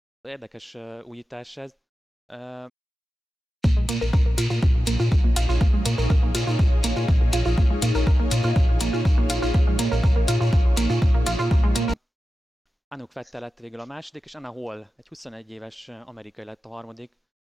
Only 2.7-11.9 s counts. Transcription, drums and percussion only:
3.64 kick loud
3.64 shekere soft
3.89 closed hi-hat medium
3.89 shekere medium
4.01 shekere soft
4.13 kick loud
4.13 shekere soft
4.38 closed hi-hat medium
4.38 shekere medium
4.50 shekere soft
4.62 kick loud
4.62 shekere soft
4.86 closed hi-hat loud
4.86 shekere medium
4.99 shekere medium
5.11 kick loud
5.11 shekere soft
5.36 closed hi-hat medium
5.36 shekere medium
5.49 shekere soft
5.60 kick loud
5.60 shekere soft
5.86 closed hi-hat loud
5.86 shekere medium
5.98 shekere soft
6.10 kick loud
6.10 shekere soft
6.35 closed hi-hat medium
6.35 shekere loud
6.47 shekere soft
6.59 kick loud
6.59 shekere soft
6.84 closed hi-hat loud
6.84 shekere medium
6.96 shekere medium
7.08 kick loud
7.08 shekere soft
7.33 closed hi-hat medium
7.33 shekere medium
7.45 shekere medium
7.58 kick loud
7.58 shekere soft
7.82 closed hi-hat loud
7.82 shekere medium
7.95 shekere medium
8.07 kick loud
8.07 shekere soft
8.31 closed hi-hat medium
8.31 shekere medium
8.43 shekere soft
8.56 kick loud
8.56 shekere soft
8.80 closed hi-hat loud
8.80 shekere medium
8.93 shekere medium
9.05 kick loud
9.05 shekere soft
9.30 closed hi-hat loud
9.30 shekere loud
9.42 shekere soft
9.54 kick loud
9.54 shekere soft
9.79 closed hi-hat loud
9.79 shekere medium
9.92 shekere soft
10.03 kick loud
10.03 shekere soft
10.28 closed hi-hat medium
10.28 shekere medium
10.41 shekere soft
10.52 kick loud
10.52 shekere soft
10.77 closed hi-hat loud
10.77 shekere loud
10.89 shekere medium
11.02 kick loud
11.02 shekere soft
11.26 closed hi-hat medium
11.26 shekere medium
11.39 shekere medium
11.51 kick loud
11.51 shekere soft
11.75 closed hi-hat loud
11.75 shekere medium
11.89 shekere medium

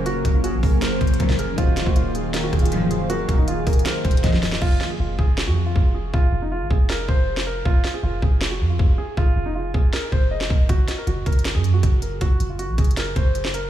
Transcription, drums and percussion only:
0.06 closed hi-hat medium
0.25 kick loud
0.25 closed hi-hat medium
0.44 closed hi-hat medium
0.63 kick loud
0.63 open hi-hat medium
0.82 snare loud
0.82 closed hi-hat loud
1.01 kick medium
1.01 closed hi-hat soft
1.07 closed hi-hat medium
1.14 closed hi-hat medium
1.20 kick loud
1.20 closed hi-hat medium
1.29 snare loud
1.39 closed hi-hat medium
1.58 kick loud
1.58 closed hi-hat medium
1.77 snare medium
1.77 closed hi-hat medium
1.86 kick medium
1.96 closed hi-hat medium
2.15 closed hi-hat medium
2.34 snare loud
2.34 closed hi-hat medium
2.53 kick medium
2.53 closed hi-hat soft
2.59 closed hi-hat medium
2.65 closed hi-hat medium
2.72 closed hi-hat medium
2.91 closed hi-hat medium
3.10 closed hi-hat medium
3.29 kick loud
3.29 closed hi-hat medium
3.48 closed hi-hat medium
3.67 kick loud
3.67 closed hi-hat medium
3.67 open hi-hat medium
3.73 closed hi-hat medium
3.79 closed hi-hat medium
3.86 snare loud
3.86 closed hi-hat loud
4.05 kick medium
4.05 closed hi-hat medium
4.11 closed hi-hat medium
4.17 closed hi-hat medium
4.24 kick loud
4.24 snare medium
4.24 closed hi-hat medium
4.33 snare medium
4.43 snare loud
4.43 open hi-hat medium
4.52 snare loud
4.62 kick loud
4.62 crash medium
4.81 snare medium
5.19 kick loud
5.38 snare loud
5.76 kick loud
6.14 kick loud
6.71 kick loud
6.90 snare loud
7.08 kick medium
7.37 snare loud
7.65 kick loud
7.84 snare medium
8.22 kick loud
8.41 snare loud
8.79 kick loud
9.17 kick loud
9.74 kick loud
9.93 snare loud
10.12 kick medium
10.41 snare loud
10.50 kick loud
10.69 kick loud
10.69 closed hi-hat medium
10.88 snare medium
10.88 closed hi-hat medium
11.07 closed hi-hat medium
11.26 kick loud
11.26 closed hi-hat medium
11.32 closed hi-hat medium
11.39 closed hi-hat medium
11.45 snare loud
11.45 closed hi-hat medium
11.64 closed hi-hat medium
11.83 kick medium
11.83 closed hi-hat medium
12.02 closed hi-hat medium
12.21 kick loud
12.21 closed hi-hat medium
12.40 closed hi-hat medium
12.59 closed hi-hat medium
12.78 kick loud
12.78 closed hi-hat medium
12.84 closed hi-hat medium
12.91 closed hi-hat medium
12.97 snare loud
12.97 closed hi-hat medium
13.16 kick medium
13.16 closed hi-hat medium
13.35 closed hi-hat medium
13.45 snare loud
13.54 closed hi-hat medium

